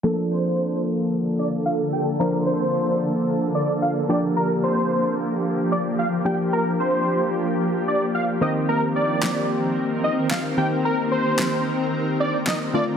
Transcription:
<<
  \new Staff \with { instrumentName = "Analog synth lead" } { \time 4/4 \key bes \major \tempo 4 = 111 a'8 c''4 r4 d''16 r16 f''16 r16 g''16 r16 | bes'8 c''4 r4 d''8 f''16 r16 d''16 r16 | bes'8 c''4 r4 d''16 r16 f''16 r16 g''16 r16 | bes'8 c''4 r4 d''8 f''16 r16 ees''16 r16 |
bes'8 d''4 r4 ees''16 r16 f''16 r16 g''16 r16 | bes'8 c''4 r4 d''8 ees''16 r16 d''16 r16 | }
  \new Staff \with { instrumentName = "Ambient pad" } { \time 4/4 \key bes \major << { <d a'>1~ | <d a'>2.~ <d a'>8 <f g'>8~ | <f g'>1~ | <f g'>2.~ <f g'>8 <ees bes'>8~ |
<ees bes'>1~ | <ees bes'>2.~ <ees bes'>8 r8 | } \\ { bes1~ | bes1~ | bes1~ | bes2.~ bes8 c'8~ |
c'1~ | c'2.~ c'8 r8 | } >> }
  \new Staff \with { instrumentName = "Synth keys" } { \time 4/4 \key bes \major <f bes d' a'>1 | <f bes d' c''>2.~ <f bes d' c''>8 <f bes d' g'>8~ | <f bes d' g'>2.~ <f bes d' g'>8 <f bes d' g'>8~ | <f bes d' g'>2.~ <f bes d' g'>8 <ees bes c' g'>8~ |
<ees bes c' g'>2.~ <ees bes c' g'>8 <ees bes c' g'>8~ | <ees bes c' g'>2.~ <ees bes c' g'>8 <d a c' f'>8 | }
  \new DrumStaff \with { instrumentName = "Drums" } \drummode { \time 4/4 r4 r4 r4 r4 | r4 r4 r4 r4 | r4 r4 r4 r4 | r4 r4 r4 r4 |
r4 <hc sn>4 r4 <hc sn>4 | r4 <hc sn>4 r4 <hc sn>4 | }
>>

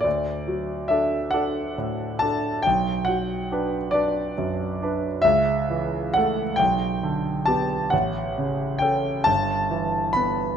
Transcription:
\new Staff \with { instrumentName = "Grand piano" } { \time 12/8 \key d \major \tempo 4. = 45 << { d''4 e''8 fis''4 a''8 g''8 fis''4 d''4. | e''4 fis''8 g''4 a''8 fis''4 g''8 a''4 b''8 | } \\ { d,8 fis8 <d' a'>8 <d' a'>8 a,8 <d' a'>8 b,,8 fis8 <d' b'>8 <d' b'>8 fis,8 <d' b'>8 | cis,8 e8 <a a'>8 b,,8 d8 <b g'>8 a,,8 cis8 <cis' a'>8 g,,8 e8 <b b'>8 | } >> }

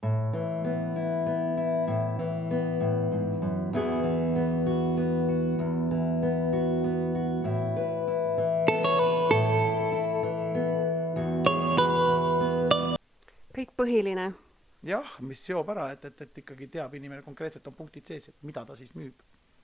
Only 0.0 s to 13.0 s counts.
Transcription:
<<
  \new Staff \with { instrumentName = "Clean electric guitar" } { \time 6/8 \key e \mixolydian \tempo 4. = 65 r2. | r2. | r2. | r2. |
r2 a'16 cis''16 b'8 | a'2~ a'8 r8 | r8 cis''8 b'4. d''8 | }
  \new Staff \with { instrumentName = "Steel-string acoustic guitar" } { \time 6/8 \key e \mixolydian << { r4 b8 e'8 b8 e'8 | r4 b2 | <e b fis' gis'>4 b8 fis'8 b8 fis'8 | r4 b8 fis'8 b8 fis'8 |
e'8 b'8 e'4 b4 | e'8 e'8 e'4 b4 | fis'8 gis'8 fis'4 b4 | } \\ { a,8 e2~ e8 | a,8 e4 a,8 gis,8 fis,8 | e,8 e2~ e8 | e,8 e2~ e8 |
a,4. e4. | a,4. e4. | e,4. e4. | } >> }
>>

